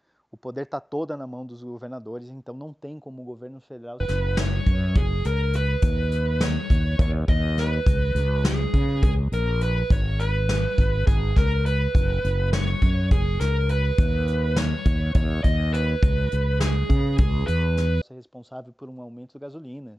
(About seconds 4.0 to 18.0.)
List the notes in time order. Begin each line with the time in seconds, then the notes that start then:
Already playing: B4
4.08 F#1, snare, closed hi-hat
4.37 C#5, snare, closed hi-hat
4.66 F#2, kick, closed hi-hat
4.95 F#1 G#4, kick, closed hi-hat
5.25 C#2 A#4, closed hi-hat
5.53 B4, closed hi-hat
5.82 D#2, kick, closed hi-hat
6.12 closed hi-hat
6.41 C#5, snare, closed hi-hat
6.70 D#2, kick, closed hi-hat
6.99 D#2 C#5, kick, closed hi-hat
7.28 D#2 D#5, kick, closed hi-hat
7.58 B4, snare, closed hi-hat
7.87 C#2, kick, closed hi-hat
8.15 C#2, closed hi-hat
8.45 G#4, snare, closed hi-hat
8.74 C#3, kick, closed hi-hat
9.02 C#2 G#4, kick, closed hi-hat
9.32 A#1 A#4, closed hi-hat
9.61 B4, closed hi-hat
9.90 G#1 C#5, kick, closed hi-hat
10.20 B4, closed hi-hat
10.49 snare, closed hi-hat
10.78 G#1, kick, closed hi-hat
11.07 G#1 G#4, kick, closed hi-hat
11.36 C#2 A#4, kick, snare, closed hi-hat
11.66 B4, closed hi-hat
11.95 F#1, kick, closed hi-hat
12.24 F#1, closed hi-hat
12.53 C#5, snare, closed hi-hat
12.82 F#2, kick, closed hi-hat
13.11 F#1 G#4, kick, closed hi-hat
13.40 C#2 A#4, snare, closed hi-hat
13.69 B4, closed hi-hat
13.98 D#2, kick, closed hi-hat
14.27 closed hi-hat
14.56 C#5, snare, closed hi-hat
14.85 D#2, kick, closed hi-hat
15.14 D#2 C#5, kick, closed hi-hat
15.44 D#2 D#5, kick, closed hi-hat
15.73 B4, closed hi-hat
16.02 C#2, kick, closed hi-hat
16.32 C#2, closed hi-hat
16.60 G#4, snare, closed hi-hat
16.89 C#3, kick, closed hi-hat
17.18 C#2 G#4, kick, closed hi-hat
17.47 E2 B4, closed hi-hat
17.77 snare, closed hi-hat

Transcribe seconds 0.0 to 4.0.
o poder está toda na mão dos governadores, então não tem como o governo federal